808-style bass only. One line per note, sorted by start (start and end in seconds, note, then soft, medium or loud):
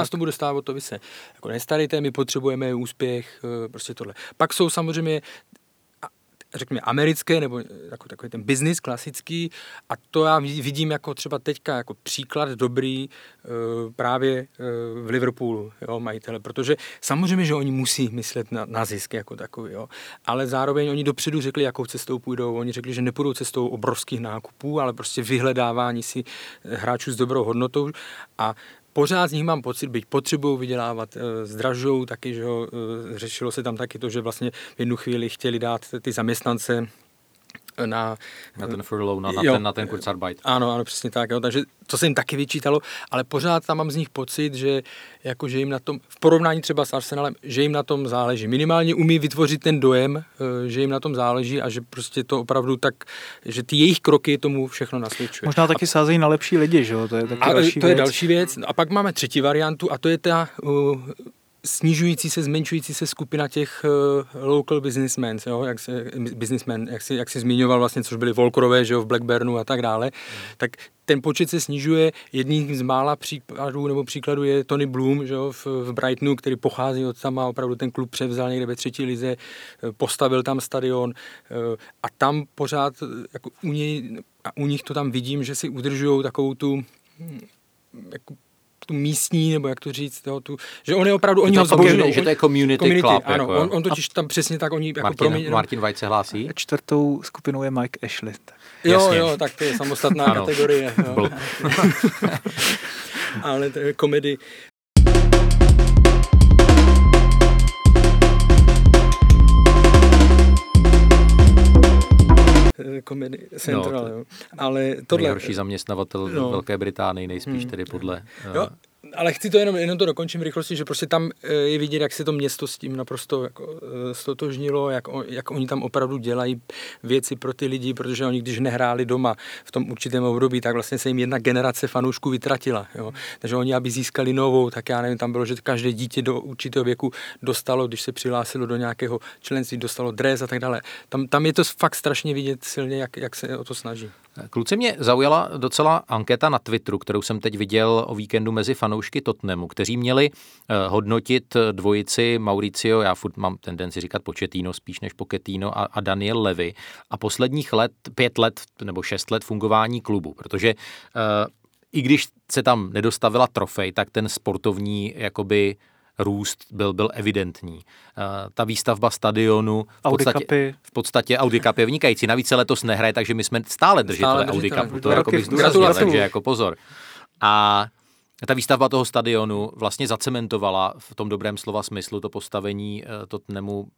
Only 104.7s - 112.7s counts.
104.97 105.59 D1 loud
105.61 106.22 F1 medium
106.41 106.68 D1 loud
106.69 107.04 C2 medium
107.05 107.66 F1 medium
107.86 108.48 D1 loud
108.50 109.11 F1 medium
109.30 109.57 A1 loud
109.58 109.93 G1 medium
109.94 110.55 C2 medium
110.75 111.37 A1 loud
111.39 112.00 C2 loud
112.19 112.46 A1 loud
112.47 112.70 G1 medium